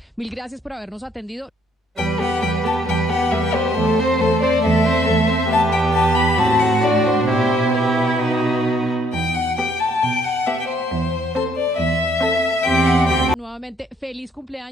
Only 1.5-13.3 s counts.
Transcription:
1.97 E2 G3 B4 G5
2.19 B3 G4 F#5
2.42 E2 G3 B4 G5
2.64 B3 G4 A5
2.87 E2 G3 B4 G5
3.09 B3 G4 F#5
3.32 E2 G3 B4 E5
3.44 G5
3.53 B3 G4 C5
3.76 E2 A3 A4
3.99 C4 C5
4.20 E2 A3 A4 C5
4.41 C4 C5 D5
4.62 E2 A3 A4 E5
4.84 C4 C5
5.05 E2 A3 A4
5.27 C4 C5
5.50 E2 B3 G4 A5
5.72 G5
5.93 A5
6.15 B5
6.37 A2 C4 F#4 A5
6.59 F#5
6.82 D4 D5
7.06 C5
7.27 B2 E4 G4 C5
7.73 E4 G4 B4
8.19 D#4 F#4
9.13 E2 G5
9.34 F#5
9.56 B3 G4 G5
9.80 A5
10.03 B2 G5
10.24 F#5
10.46 B3 G4 E5
10.60 G5
10.69 C5
10.91 E2
11.35 C4 A4 C5
11.57 D5
11.77 E2 E5
12.21 C4 A4
12.63 E2 C4 G4 G5
12.86 F#5
13.07 D2 C4 G4 G5
13.28 F#4 A5

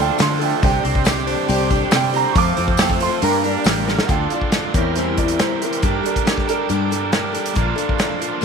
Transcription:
Already playing: F3 A3 D4 F4 A4 D5 G5
0.00 D4 F4 G5
0.18 D3 A3 D4 F4 A4, snare, open hi-hat, tambourine
0.22 C6
0.39 A3 D4 F4 A4, open hi-hat
0.44 G5
0.62 C2 C3 D3 G3 C4 D4 G4 C5 D5 G5, kick, open hi-hat
0.83 C2 C4 D4 G4 C5, open hi-hat
0.95 kick
1.04 C4 D4 G4 C5, snare, open hi-hat, tambourine
1.18 snare
1.27 D4 G4 C5, open hi-hat
1.49 C2 C4 D4 G4 C5 D5 G5, open hi-hat
1.70 D4 G4 C5, kick, open hi-hat
1.91 C3 G3 C4 D4 G4 C5, snare, open hi-hat, tambourine
1.95 G5
2.12 C4 D4 G4 C5, open hi-hat
2.16 A#5
2.33 F2 F3 A3 C4 F4 A4 C5 F5 A5 C#6, kick, open hi-hat
2.37 F3 A3 D6
2.57 F2 C4 F4 C5, open hi-hat
2.68 kick
2.77 A3 C4 F4 A4 C5 G5, snare, open hi-hat, tambourine
2.90 kick
3.00 C4 F4 C5 C6, open hi-hat
3.22 G2 G3 A#3 D4 G4 A#4 D5 G5 A#5, open hi-hat
3.44 D4 G4 A#4, open hi-hat
3.64 A1 G3 D4 G4, snare, open hi-hat, tambourine
3.69 A#4
3.87 A#3 D4 G4 A#4, snare
3.99 snare
4.05 D2 D3 D4 A4 F#5, kick, closed hi-hat
4.10 A3 F4 A4 D5 F5 G5 D6
4.30 D4 F4 A4 F5, closed hi-hat
4.41 kick
4.52 A3 D4 F4 A4 D5, snare, closed hi-hat
4.73 E2 E3 G3 E4 G4 A#4 C#5 E5 G5 C6, kick, closed hi-hat
4.77 C4
4.95 E3 G3 C4 E4 A#4 C5, closed hi-hat
5.17 C4 E4 A#4 D5, kick, closed hi-hat
5.28 closed hi-hat
5.39 E2 E3 G3 C4 E4 G4 A#4 C5, snare, closed hi-hat
5.62 C4 E4 A#4, closed hi-hat
5.73 closed hi-hat
5.82 G2 G3 A#3 D4 G4 A4 A#4 A5 D6, kick, closed hi-hat
6.03 D4 G4 A4 A#4, closed hi-hat
6.16 kick, closed hi-hat
6.25 A#3 D4 G4 A4, snare, closed hi-hat
6.38 kick, snare
6.47 G3 D4 G4 A4 A#4, closed hi-hat
6.69 G2 G3 A#3 D4 G4 A4, closed hi-hat
6.91 D4 G4 A4, closed hi-hat
7.12 G3 A#3 D4 G4 A4 A#4, snare, closed hi-hat
7.33 D4 G4 A4, closed hi-hat
7.46 closed hi-hat
7.53 A#1 A#2 F3 A#3 D4 F4 A4 F5, kick, closed hi-hat
7.58 A#4
7.76 D4 F4 A4, closed hi-hat
7.89 kick
7.98 A#3 D4 F4 A4, snare, closed hi-hat
8.20 A#2 F3 A#3 D4 F4 A4 A#4, closed hi-hat
8.41 A#3

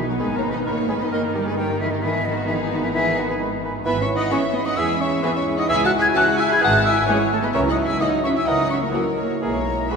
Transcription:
Already playing: B1 F#3 B3 D#4 E4
0.09 F#3 F#4 A#4 F#5
0.19 G#1 D#3 G#3 B3 G#4 B4 G#5
0.35 A#3 A#4 C#5 A#5
0.42 D#3 B4
0.50 B3 B4 D#5 B5
0.65 D#3 A#3 A#4 B4 C#5 A#5
0.88 D#3 G#3 G#4 B4 G#5
1.00 B3 B4 D#5 B5
1.11 G1 D#3 A#3 A#4 D#5 A#5
1.34 D#3 G3 G4 A#4 G5
1.46 G#3 G#4 B4 G#5
1.56 D#3 G3 G4 A#4 G5
1.80 D#3 E3 E4 G#4 A#4 E5
1.91 D#3 D#4 G4 D#5
2.02 G#1 D#3 E3 B3 D#4 E4 G#4 B4 E5
2.26 D#3 D#4 F#4 B4 D#5
2.48 D#3 E3 E4 G#4 B4 E5
2.70 D#3 D#4 F#4 B4 D#5
2.83 E3 E4 G#4 E5
2.94 D#3 E3 E4 G#4 B4 E5
3.15 D#3 D#4 F#4 D#5
3.20 B4
3.28 G#3 G#4 B4 G#5
3.40 D#3 B4
3.63 D#3 B4
3.85 G#1 E3 B3 E4 B4 E5 B5
4.00 C#4 C#5 E5 C#6
4.15 D#4 D#5 F#5 D#6
4.31 E3 B3 C#4 G#4 C#5 E5 C#6
4.53 B3 B4 D#5 B5
4.65 D#4 D#5 F#5 D#6
4.76 E2 E3 G#3 E4 G#4 E5 G#5 E6
4.99 C#4 C#5 E5 C#6
5.22 E3 G#3 B3 E4 G#4 B4 E5 B5
5.34 C#4 C#5 E5 C#6
5.57 D#4 D#5 F#5 D#6
5.68 C#2 E3 G#3 E4 G#4 E5 G#5 E6
5.84 F#4 F#5 A5 F#6
5.99 G#4 G#5 B5 G#6
6.14 E3 C#4 F#4 G#4 F#5 A5 F#6
6.37 E4 E5 G#5 E6
6.49 G#4 G#5 B5 G#6
6.61 G#1 E3 F#4 G#4 F#5 A5 F#6
6.84 E4 E5 G#5 E6
7.07 E3 G#3 C#4 E4 G#4 C#5 G#5
7.31 A3 A4 C#5 A5
7.42 B3 B4 D#5 B5
7.53 C#2 E3 F#3 C#4 E4 A#4 C#5 E5 C#6
7.69 D#4 D#5 F#5 D#6
7.85 E4 E5 G#5 E6
8.00 E3 A#3 D#4 F#4 D#5 F#5 D#6
8.23 C#4 C#5 E5 C#6
8.35 E4 E5 G#5 E6
8.46 C#2 E3 D#4 A#4 D#5 F#5 D#6
8.69 C#4 C#5 E5 C#6
8.82 A#3 A#4 C#5 A#5
8.92 E3 F#3 A#3 E4 F#4 A#4 F#5
9.17 A#3 A#4 C#5 A#5
9.41 B1 E3 G#3 A#3 E4 G#4 A#4 C#5 A#5
9.90 E3 G#3 B3 E4 F#4 G#4 B4 E5 B5

